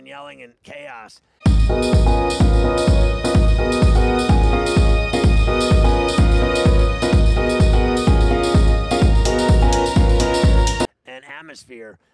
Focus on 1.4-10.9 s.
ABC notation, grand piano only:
X:1
M:4/4
L:1/16
Q:"Swing 16ths" 1/4=127
K:G#dor
V:1 name="Grand piano"
z2 [B,FGAd]3 [CEABg]2 z [CEABe]2 [CEABd]2 [Cc] z2 [CEABd] | z2 [B,FGAd]3 [B,FGAf]2 z [CEGAg]2 [CEGAe]2 [CEGAd] z2 [CEGAe] | z2 [B,FGAd]3 [CEABg]2 z [CEABe]2 [CEABd]2 [CABc] z2 [CEABd] | z2 [B,FGAd]3 [B,FGAf]2 z [CEGAg]2 [CEGAe]2 [CEGAd] z2 [CEGAe] |
z2 [B,FGAd]3 [CEABg]2 z [CEABe]2 [CEABd]2 [CEABc] z2 [CEABd] |]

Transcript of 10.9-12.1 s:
and atmosphere.